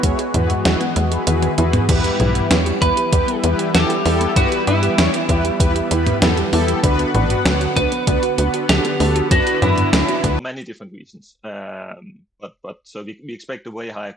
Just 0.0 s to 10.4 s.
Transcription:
Already playing: analog synth pad E3 G#3 B3 F#4
0.03 analog synth bass E2, synth arpeggio sound G#3, analog polysynth E4 F#4 G#4 C#5, kick, closed hi-hat
0.19 synth arpeggio sound G#4, closed hi-hat
0.34 analog synth bass E2, analog polysynth E4 F#4 G#4 B4, synth arpeggio sound G#4, closed hi-hat, mid tom
0.49 synth arpeggio sound F#4, closed hi-hat
0.65 analog synth bass E2, synth arpeggio sound E4, analog polysynth E4 F#4 G#4 B4, snare, closed hi-hat
0.80 synth arpeggio sound B3, closed hi-hat
0.96 analog synth bass E2, synth arpeggio sound G#3, closed hi-hat
1.11 analog polysynth E4 F#4 G#4 B4, synth arpeggio sound G#4, closed hi-hat
1.27 analog synth bass E2, analog polysynth E4 F#4 G#4 B4, synth arpeggio sound G#4, closed hi-hat, high tom
1.42 synth arpeggio sound F#4, closed hi-hat, high tom
1.58 analog synth bass E2, synth arpeggio sound E4, analog polysynth E4 F#4 G#4 B4, closed hi-hat
1.73 synth arpeggio sound B3, closed hi-hat, mid tom
1.89 analog synth bass E2, analog synth pad E3 G3 B3 E4, analog polysynth B3 E4 G4 B4, synth arpeggio sound B4, kick, closed hi-hat, crash
2.04 synth arpeggio sound G4, closed hi-hat
2.20 analog synth bass B1, analog polysynth B3 E4 G4 B4, synth arpeggio sound E4, closed hi-hat, mid tom
2.35 synth arpeggio sound B3, closed hi-hat
2.51 analog synth bass E2, analog polysynth B3 E4 G4 C#5, synth arpeggio sound B4, snare, closed hi-hat
2.66 synth arpeggio sound G4, closed hi-hat
2.81 analog synth bass E2, analog polysynth B3 E4 G4 B4, synth arpeggio sound B4, lead electric guitar B4, kick, closed hi-hat
2.97 synth arpeggio sound G4, closed hi-hat
3.12 analog synth bass E2, analog polysynth B3 E4 G4 B4, synth arpeggio sound E4, kick, closed hi-hat
3.28 synth arpeggio sound B3, closed hi-hat
3.43 analog synth bass E2, analog polysynth B3 E4 G4 B4, synth arpeggio sound B4, closed hi-hat
3.59 synth arpeggio sound G4, closed hi-hat
3.74 analog synth bass E2, analog polysynth B3 E4 G4 A4, lead electric guitar G4, synth arpeggio sound B4, snare, closed hi-hat
3.90 synth arpeggio sound G4, closed hi-hat
4.05 analog synth bass E2, analog polysynth B3 E4 G4 A4, synth arpeggio sound E4, open hi-hat
4.21 synth arpeggio sound B3, closed hi-hat
4.36 analog synth bass G2, analog polysynth B3 E4 G4 B4, lead electric guitar F#4, synth arpeggio sound B4, kick, closed hi-hat
4.52 synth arpeggio sound G4, closed hi-hat
4.67 analog synth bass G2, analog polysynth B3 E4 G4 B4, lead electric guitar E4, synth arpeggio sound B4, closed hi-hat
4.83 synth arpeggio sound G4, closed hi-hat
4.98 analog synth bass E2, analog polysynth B3 E4 G4 C#5, synth arpeggio sound E4, snare, closed hi-hat
5.14 synth arpeggio sound B3, closed hi-hat
5.29 analog synth bass E2, analog polysynth B3 E4 G4 B4, synth arpeggio sound B4, kick, closed hi-hat
5.44 synth arpeggio sound G4, closed hi-hat
5.60 analog synth bass E2, analog polysynth B3 E4 G4 B4, synth arpeggio sound B4, kick, closed hi-hat
5.75 synth arpeggio sound G4, closed hi-hat
5.91 analog synth bass E2, analog polysynth B3 E4 G4 B4, synth arpeggio sound E4, closed hi-hat
6.06 synth arpeggio sound B3, closed hi-hat, mid tom
6.22 analog synth bass E2, analog polysynth B3 E4 G4 A4, synth arpeggio sound B4, snare, closed hi-hat
6.37 synth arpeggio sound G4, closed hi-hat
6.52 analog synth bass E2, analog polysynth B3 E4 G4 A4, synth arpeggio sound B4, open hi-hat
6.68 synth arpeggio sound G4, closed hi-hat
6.83 analog synth bass D2, analog synth pad D3 F#5, analog polysynth B3 D4 F#4 B4, synth arpeggio sound D4, kick, closed hi-hat
6.99 synth arpeggio sound B3, closed hi-hat
7.14 analog synth bass A1, analog polysynth B3 D4 F#4 B4, synth arpeggio sound B4, closed hi-hat, mid tom
7.30 synth arpeggio sound F#4, closed hi-hat
7.45 analog synth bass D2, analog polysynth B3 D4 F#4 C#5, synth arpeggio sound B4, snare, closed hi-hat
7.61 synth arpeggio sound F#4, closed hi-hat
7.76 analog synth bass D2, analog polysynth B3 D4 F#4 B4, synth arpeggio sound D4, lead electric guitar B4, kick, closed hi-hat
7.92 synth arpeggio sound B3, closed hi-hat
8.07 analog synth bass D2, analog polysynth B3 D4 F#4 B4, synth arpeggio sound B4, kick, closed hi-hat
8.23 synth arpeggio sound F#4, closed hi-hat
8.38 analog synth bass D2, analog polysynth B3 D4 F#4 B4, synth arpeggio sound B4, closed hi-hat
8.54 synth arpeggio sound F#4, closed hi-hat
8.69 analog synth bass D2, analog polysynth B3 D4 F#4 A4, synth arpeggio sound D4, lead electric guitar G4, snare, closed hi-hat
8.85 synth arpeggio sound B3, closed hi-hat
9.00 analog synth bass D2, analog polysynth B3 D4 F#4 A4, synth arpeggio sound B4, open hi-hat
9.16 synth arpeggio sound F#4, closed hi-hat
9.31 analog synth bass F#2, analog polysynth B3 D4 F#4 B4, analog synth pad E4, lead electric guitar F#4, synth arpeggio sound B4, kick, closed hi-hat
9.47 synth arpeggio sound F#4, closed hi-hat
9.62 analog synth bass F#2, analog polysynth B3 D4 F#4 B4, synth arpeggio sound D4, lead electric guitar E4, closed hi-hat, mid tom
9.78 synth arpeggio sound B3, closed hi-hat
9.93 analog synth bass D2, analog polysynth B3 D4 F#4 C#5, synth arpeggio sound B4, snare, closed hi-hat
10.08 synth arpeggio sound F#4, closed hi-hat
10.24 analog synth bass D2, analog polysynth B3 D4 F#4 B4, synth arpeggio sound B4, kick, closed hi-hat

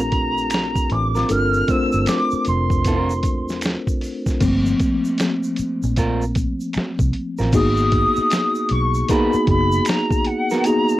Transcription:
Already playing: fingered electric bass A#1, tine electric piano A3 C4 D4 F4 G4 A4 A#4, flute A#5
0.12 kick, closed hi-hat
0.38 shaker
0.50 finger snap, closed hi-hat, shaker
0.54 snare
0.76 kick, shaker
0.90 fingered electric bass A1, flute D6, closed hi-hat
1.15 clean electric guitar C4 F4 A#4, snare, shaker
1.29 fingered electric bass G1, tine electric piano C4 D4 F4 A4 A#4, flute F6, closed hi-hat, shaker
1.54 shaker
1.68 tine electric piano A3 C4 D4 F4 C5, flute E6, kick, closed hi-hat, shaker
1.92 fingered electric bass G1, shaker
2.06 flute D6, finger snap, snare, closed hi-hat, shaker
2.31 muted fingered electric bass stroke, shaker
2.45 fingered electric bass F1, flute C6, closed hi-hat, shaker
2.70 kick, shaker
2.84 clean electric guitar B3 E4 A#4, kick, closed hi-hat, shaker
2.97 clean electric guitar C4 F4
3.10 shaker
3.23 fingered electric bass E1, kick, closed hi-hat, shaker
3.49 snare, shaker
3.61 finger snap, closed hi-hat, shaker
3.66 snare
3.87 kick, shaker
4.01 open hi-hat, shaker
4.26 kick, snare, shaker
4.40 fingered electric bass G1, tine electric piano F3 A3 A#3 C4, kick, closed hi-hat, crash, shaker
4.66 shaker
4.80 kick, closed hi-hat, shaker
5.05 shaker
5.18 finger snap, snare, closed hi-hat, shaker
5.43 shaker
5.57 muted fingered electric bass stroke, closed hi-hat, shaker
5.83 fingered electric bass A#1, shaker
5.96 clean electric guitar C4 F4 A#4, kick, closed hi-hat, shaker
6.22 shaker
6.35 kick, closed hi-hat, shaker
6.60 shaker
6.73 finger snap, muted fingered electric bass stroke, closed hi-hat, shaker
6.78 snare
6.99 fingered electric bass C2, kick, shaker
7.13 closed hi-hat
7.38 fingered electric bass A1, clean electric guitar C4 F4 A#4, snare, shaker
7.53 fingered electric bass G#1, tine electric piano A#3 B3 D#4 F#4 G#4, flute D#6, kick, closed hi-hat, crash, shaker
7.77 shaker
7.92 kick, closed hi-hat
8.16 muted fingered electric bass stroke, shaker
8.30 finger snap, snare, closed hi-hat, shaker
8.55 shaker
8.69 fingered electric bass B1, flute C#6, closed hi-hat
8.94 shaker
9.08 tine electric piano A#3 B3 D#4 F#4 G#4, clean electric guitar B3 F#4 A#4, flute B5, kick, closed hi-hat, shaker
9.33 muted fingered electric bass stroke, shaker
9.47 fingered electric bass F#1, flute B5, kick, closed hi-hat
9.72 shaker
9.85 flute A#5, finger snap, closed hi-hat, shaker
9.89 snare
10.11 kick, shaker
10.25 flute F#5, closed hi-hat
10.50 clean electric guitar B3 F#4 A#4, snare, shaker
10.64 tine electric piano A#3 B3 D#4 F#4 G#4, flute A#5, closed hi-hat, shaker
10.89 shaker

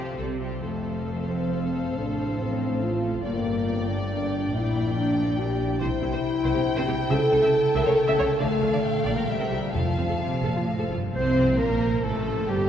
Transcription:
Already playing: cello section C3, harp C3 A3 F4, viola section F3 C4, violin section G4 C5
0.03 harp A4
0.17 double bass section C2, cello section C3, harp C3, viola section G3 C4, violin section A4
0.34 harp C4
0.41 viola section G3 C4, violin section G4
0.50 harp E4 G4
0.63 double bass section F1, cello section F2, harp F2, french horn section A3, viola section A4, violin section C5 F5
0.87 harp C4
1.09 harp A4
1.29 french horn section C4, harp C5
1.52 french horn section C4, harp A4
1.74 harp F4
1.96 double bass section A1, cello section A2, harp A2, french horn section D4
2.18 harp C4
2.39 french horn section C4, harp A4
2.61 harp C5
2.82 french horn section F4, harp A4
3.04 harp F4
3.25 double bass section G1, harp G2, cello section G2, french horn section A#3, violin section D5 G5, viola section D5
3.47 harp D4
3.68 harp A#4
3.89 french horn section D4, harp D5
4.11 french horn section D4, harp A#4
4.33 harp G4
4.54 double bass section A#1, cello section A#2, harp A#2, french horn section E4, violin section G5
4.74 harp D4
4.95 french horn section D4, harp A#4
5.17 harp D5
5.38 french horn section G4, harp A#4
5.60 harp G4
5.80 double bass section C2, cello section C3, harp C3, french horn section E4, viola section C5, violin section G5
6.02 double bass section C2, cello section C3, harp C4, viola section E4
6.12 cello section C3, viola section C5
6.23 harp G4
6.44 double bass section C2, cello section C3, viola section C5, harp C5
6.55 cello section C3, viola section G4
6.66 harp G4
6.77 cello section C3, viola section C5
6.87 double bass section C2, cello section C3, harp C4, viola section G4
7.10 double bass section C#2, cello section C#3, harp C#3, french horn section A4, viola section E5, violin section A5
7.32 double bass section C#2, cello section C#3, harp A3, viola section A4
7.42 cello section C#3, viola section E5
7.54 harp A4
7.75 double bass section C#2, cello section C#3, harp G4, french horn section A#4, viola section E5
7.86 cello section C#3, viola section C#5
7.97 french horn section A4, harp A4
8.08 cello section C#3, viola section E5
8.18 double bass section C#2, cello section C#3, harp G4, viola section C#5
8.39 double bass section D2, cello section D3, harp D3, french horn section A3, viola section D5, violin section F5
8.62 double bass section D2, cello section D3, viola section F4, harp F4 A4
8.73 cello section D3, viola section D5
8.84 harp A#2, violin section G5
9.05 double bass section A#1, cello section A#2, french horn section A#3, harp F4 A#4, viola section D5
9.17 cello section A#2, viola section A#4
9.27 harp C3, french horn section G3, violin section E5
9.40 cello section C3, viola section A#4
9.51 double bass section C2, cello section C3, harp E4 A#4, viola section G4
9.73 double bass section F1, timpani F2, cello section F2, french horn section F3, harp F3, viola section A4, violin section F5 A5
9.97 double bass section F1, cello section F2, viola section C4, harp F4
10.09 cello section F2, viola section A4
10.21 cello section C3, harp C5
10.44 double bass section F1, cello section A#2, viola section A4, harp F5
10.56 viola section F4
10.67 cello section A2, harp C5
10.79 viola section A4
10.91 double bass section F1, cello section G2, viola section F4, harp A4
10.96 harp F3
11.01 harp C4
11.05 harp F4
11.10 viola section C4, harp A4
11.14 double bass section C2, cello section C3, violin section C5, clarinet C5
11.58 double bass section A#1, cello section A#2, viola section A#3, clarinet A#4, violin section A#4
12.03 double bass section A1, cello section A2, viola section A3, violin section A4, clarinet A4
12.31 harp A2
12.35 harp C4
12.39 harp F4
12.44 violin section G4, harp A4
12.48 double bass section G1, cello section G2, viola section G3, clarinet G4

